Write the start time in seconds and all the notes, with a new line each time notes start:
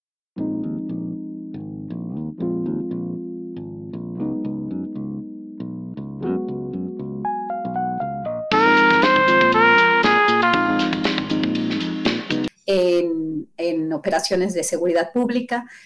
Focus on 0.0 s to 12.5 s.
0.36 A#1 F3 G#3 C4 D#4
0.64 D#2
0.78 muted fingered electric bass stroke
0.89 A#1
1.54 G#1
1.90 A#1
2.16 D#2
2.38 A#1 F3 G#3 C4
2.42 F4
2.66 D#2
2.80 muted fingered electric bass stroke
2.91 A#1
3.56 G#1
3.93 A#1
4.17 C#2 F#3 G#3 B3 D#4
4.45 C#2
4.71 F#2
4.84 muted fingered electric bass stroke
4.95 C#2
5.60 B1
5.97 C#2
6.20 F#2 F#3 G#3 B3 F#4
6.48 C#2
6.73 F#2
6.88 muted fingered electric bass stroke
6.99 C#2
7.25 G#5
7.50 F5
7.65 B1
7.76 F#5
8.00 C#2 F5
8.26 A#1 D#5
8.51 A#1 F3 G#3 C4 D#4 A#4, kick, crash
8.65 F3 G#3 C4 D#4
8.77 hi-hat pedal, ride
8.90 G#1, kick, snare, ride
9.02 C5, muted fingered electric bass stroke, snare, ride
9.16 G#1, kick
9.26 F3 G#3 C4 F4, hi-hat pedal, ride
9.41 A#2, kick, ride
9.52 A#4, ride
9.78 F2, hi-hat pedal, ride
10.03 A#2 G#4, snare, ride
10.28 A#2, hi-hat pedal, ride
10.42 F4, ride
10.52 A#1 F3 G#3 C4 D#4, kick, ride
10.67 F3 G#3 C4 D#4
10.79 snare, hi-hat pedal, ride
10.93 G#1, kick, ride
11.04 muted fingered electric bass stroke, snare, ride
11.18 G#1, kick
11.29 F3 G#3 C4 D#4, hi-hat pedal, ride
11.43 A#2, kick
11.55 ride
11.70 snare
11.80 F2, hi-hat pedal, ride
12.05 A#2, snare, ride
12.29 C#2 F#3 G#3 B3 D#4, kick, hi-hat pedal, ride
12.44 ride